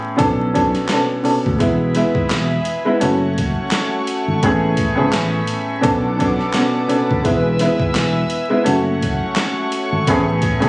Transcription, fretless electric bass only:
0.20 B1
1.46 D2
1.61 E1
2.15 G#1
2.32 E1
3.02 F#1
4.28 G#1
4.43 A1
4.98 C#2
5.14 A1
5.85 B1
7.11 D2
7.25 E1
7.80 G#1
7.96 E1
8.67 F#1
9.92 G#1
10.08 A1
10.63 C#2

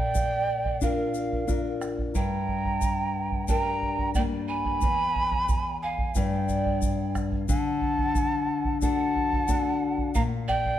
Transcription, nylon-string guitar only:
Already playing: A#2
0.81 D4 F4 A#4
1.47 D4 F4 A#4
2.15 G2
3.49 D4 G4 A#4
4.15 G3 A#3 D4
4.82 E2
6.16 G2
7.49 D3
8.82 D4 F#4 A4
9.49 D4 F#4 A4
10.15 A#2

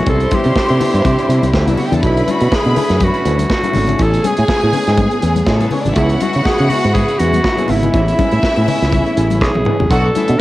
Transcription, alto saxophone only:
0.09 A4
0.35 G4
2.06 E4
2.30 F#4
2.54 G#4
3.04 F#4
3.53 F#4
4.02 A4
4.27 G#4
5.97 E4
6.22 F#4
6.46 G#4
6.69 F#4
6.94 G#4
7.19 F#4
7.70 E4
9.44 G#4
9.91 A4

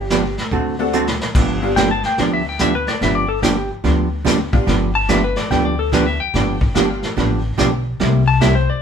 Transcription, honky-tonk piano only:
0.79 A3 C4 D4 F#4 A4
1.62 G3 B3 D4 F4 G4
4.52 G3 B3 D4 F4 G4
6.75 G3 B3 D4 F4 G4

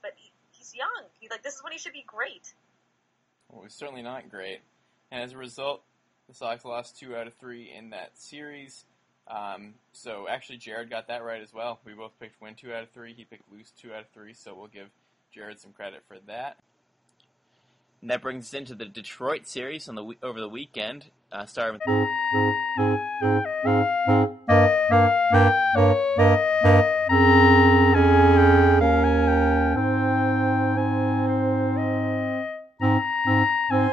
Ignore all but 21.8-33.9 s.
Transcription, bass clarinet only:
21.87 G#2
22.33 G#2
22.78 G#2
23.22 G#2
23.66 G#2
24.08 G#2
24.50 G2
24.91 G2
25.32 G2
25.75 G2
26.18 G2
26.64 G2
27.09 F#2
27.95 F2
28.81 D#2
29.75 G#2
32.82 G#2
33.26 G#2
33.71 G#2

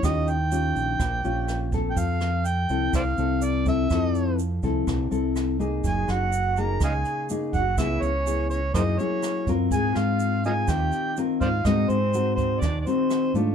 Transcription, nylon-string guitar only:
0.04 D#3 C#4 F4 G4
0.52 C#4 F4 G4
1.01 A#2
1.24 C#4 F4 G4
1.73 C4 A4
1.97 F3
2.70 C4 E4 A4
2.94 C3
3.18 C4 E4 A4
3.66 C4 E4 A4
3.91 F3 C4 E4 A4
4.63 C4 E4 A4
4.87 C3
5.11 C4 E4 A4
5.59 A#3 D#4 G#4
5.85 F#3
6.58 A#3 D#4 G#4
6.82 C#3
7.30 A#3 D#4 G#4
7.79 C#3 B3 E4 G#4
8.27 B3 E4 G#4
8.76 F#3 A#3 E4 G#4
9.00 A#3 E4 G#4
9.48 C4 F4 A#4
9.73 G#3
10.45 C4 F4 A#4
10.69 D#3
11.18 C4 F4 A#4
11.66 G#3 C4 F#4 A#4
12.14 C4 F#4 A#4
12.63 D#3
12.87 C4 F#4 A#4
13.35 A3 D4 F4

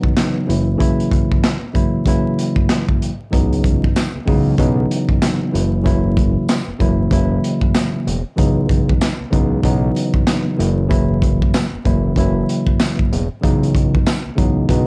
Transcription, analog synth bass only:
0.49 F#1
3.33 C#2
4.15 C#2
4.28 C#2
4.58 B1
5.55 F#1
6.68 F#1
6.81 F#1
7.11 F#1
8.07 E1
8.38 C#2
9.21 C#2
9.33 C#2
9.64 B1
10.59 F#1
11.73 F#1
11.86 F#1
12.16 F#1
13.12 E1
13.44 C#2
14.26 C#2
14.38 C#2
14.69 B1

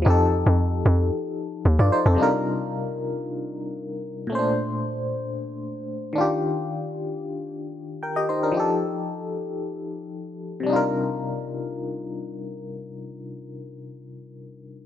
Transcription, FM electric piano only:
0.02 F3 D#4
0.07 G4 A4
1.79 F4 D5
1.92 D#4 C5
2.06 C4 A4
2.15 C3 G3 D4
2.20 D#4 F4 A#4
4.27 A#2 A3
4.32 C#4 C5
4.39 D4
6.13 D#3 D4
6.18 F4 G4
8.03 A#4 G5
8.16 G4 D#5
8.29 D#4 C5
8.43 D4 A#4
8.52 F3 D#4
8.57 G4 A4
10.60 C3 G3
10.67 D4 D#4
10.73 F4 A#4

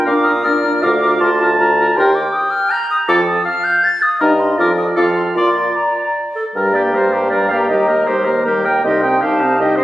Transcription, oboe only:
0.05 A#4
0.23 A#4
0.44 A#4
0.63 A#4
0.83 A#4
1.03 A#4
1.22 A#4
1.42 A#4
1.61 A#4
1.80 A#4
1.99 A#4
3.09 A4
4.20 A#4
4.60 A#4
4.96 A4
5.37 D5
6.56 A#4
6.75 G4
6.94 A#4
7.13 G4
7.31 A#4
7.51 G4
7.69 G4
7.88 A#4
8.07 G4
8.25 A#4
8.45 G4
8.65 A#4
8.85 G4
9.02 D#4
9.22 G4
9.41 D#4
9.60 G4
9.77 D#4

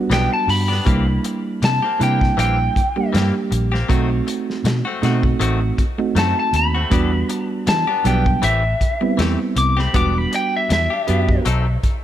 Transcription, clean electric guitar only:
0.10 E3 B3 D4 G4
0.31 muted clean electric guitar stroke
0.48 muted clean electric guitar stroke
0.68 B3 D4 G4
0.85 E3 A#3 C4 G4
1.07 muted clean electric guitar stroke
1.25 muted clean electric guitar stroke
1.62 muted clean electric guitar stroke
1.82 A#3 C4 G4
2.00 E3 A#3 C4 G4
2.21 muted clean electric guitar stroke
2.37 E3 A#3 C4 G4
2.58 muted clean electric guitar stroke
2.96 muted clean electric guitar stroke
3.13 E3 A#3 C4 G4
3.34 muted clean electric guitar stroke
3.51 muted clean electric guitar stroke
3.72 A#3 C4 G4
3.89 D#3 A3 C4 F#4
4.10 muted clean electric guitar stroke
4.27 muted clean electric guitar stroke
4.65 muted clean electric guitar stroke
4.85 A3 C4 F#4
5.02 D#3 A3 C4 F#4
5.24 muted clean electric guitar stroke
5.40 D#3 A3 C4 F#4
5.61 muted clean electric guitar stroke
5.99 muted clean electric guitar stroke
6.15 D#3 A3 C4 F#4
6.37 muted clean electric guitar stroke
6.54 muted clean electric guitar stroke
6.75 A3 C4 F#4
6.91 E3 B3 D4 G4
7.12 muted clean electric guitar stroke
7.29 muted clean electric guitar stroke
7.67 muted clean electric guitar stroke
7.87 B3 D4 G4
8.04 E3 B3 D4 G4
8.26 muted clean electric guitar stroke
8.42 E3 A3 C4 G4
8.63 muted clean electric guitar stroke
9.01 muted clean electric guitar stroke
9.17 E3 A3 C4 G4
9.39 muted clean electric guitar stroke
9.56 muted clean electric guitar stroke
9.77 A3 C4 G4
9.94 B3 D4 G4
10.15 muted clean electric guitar stroke
10.32 muted clean electric guitar stroke
10.69 muted clean electric guitar stroke
10.90 D4 G4
11.07 B3 D4 G4
11.29 muted clean electric guitar stroke
11.45 F#3 C4 D#4 A4
11.67 muted clean electric guitar stroke

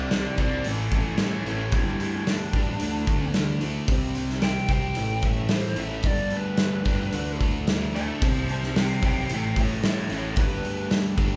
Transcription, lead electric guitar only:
Already playing: A4 D5
0.13 A4 D5
0.40 A4 D5
0.68 C#4 A4
0.95 C#4 A4
1.22 C#4 A4
1.49 E4 G4
1.76 E4 G4
2.01 E4 G4
2.29 D4
4.44 G5
4.71 G5
5.26 E5
5.53 C5
5.80 E5
6.07 D5
6.37 B4
7.95 E5 A5
8.22 C5 A5
8.51 C5 A5
8.79 E5 G5
9.07 E5 G5
9.35 E5 G5
9.61 C#5 E5
9.90 C#5 E5
10.15 C#5 E5
10.41 B4

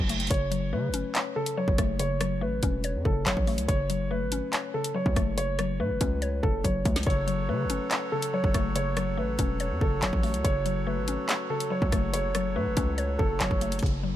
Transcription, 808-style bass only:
0.00 F#1
0.31 F#1
0.73 C#3
0.89 F#1
1.68 F#1
1.78 F#1
2.42 A1
2.63 E1
2.95 F#2
3.05 F#1
3.26 F#1
3.37 A1
3.58 C#2
3.69 F#1
4.21 G#1
5.06 C#2
5.17 F#1
5.80 A2
5.90 F#1
6.01 C#2
6.43 F#1
6.64 F#1
6.85 C#2
7.07 F#1
7.49 C#3
7.65 F#1
8.44 F#1
8.55 F#1
9.18 A1
9.39 E1
9.71 F#2
9.81 F#1
10.02 F#1
10.13 A1
10.34 C#2
10.45 F#1
10.97 G#1
11.82 C#2
11.93 F#1
12.56 A2
12.66 F#1
12.77 C#2
13.19 F#1
13.40 F#1
13.51 F#1
13.83 F#1

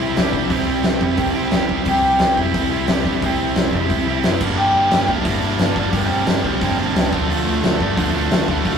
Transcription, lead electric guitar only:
Already playing: E4 E5
0.16 D4 D5
0.51 C4 C5
1.02 C4 C5
1.88 G4 G5
2.38 E4 E5
2.90 D4 D5
3.23 C4 C5
3.72 E4 E5
4.57 G4 G5
5.09 E4 E5
5.61 D4 D5
5.94 C4 C5
6.45 C4 C5
7.30 F4 F5
7.81 D4 D5
7.97 F4 F5
8.48 E4 E5
8.65 F4 F5

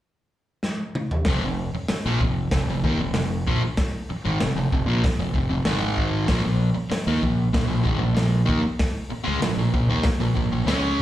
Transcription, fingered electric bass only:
1.27 F1
1.42 F1
1.75 muted fingered electric bass stroke
1.90 muted fingered electric bass stroke
2.06 A#1
2.20 F1
2.52 F1
2.67 F1
2.84 D#2
2.98 F1
3.15 F1
3.47 A#1
3.63 muted fingered electric bass stroke
4.11 muted fingered electric bass stroke
4.26 G#1
4.41 F1
4.56 F1
4.73 F1
4.86 A#1
5.04 muted fingered electric bass stroke
5.19 F1
5.35 F1
5.50 F1
5.66 G#1
6.28 A#1
6.46 A#1
6.77 muted fingered electric bass stroke
6.92 muted fingered electric bass stroke
7.07 D#2
7.24 A#1
7.54 A#1
7.70 A#1
7.86 G#1
8.00 A#1
8.17 A#1
8.49 D#2
8.66 muted fingered electric bass stroke
9.13 muted fingered electric bass stroke
9.28 C#2
9.43 A#1
9.57 A#1
9.74 A#1
9.88 D#2
10.05 muted fingered electric bass stroke
10.20 A#1
10.37 A#1
10.51 A#1
10.66 C#2

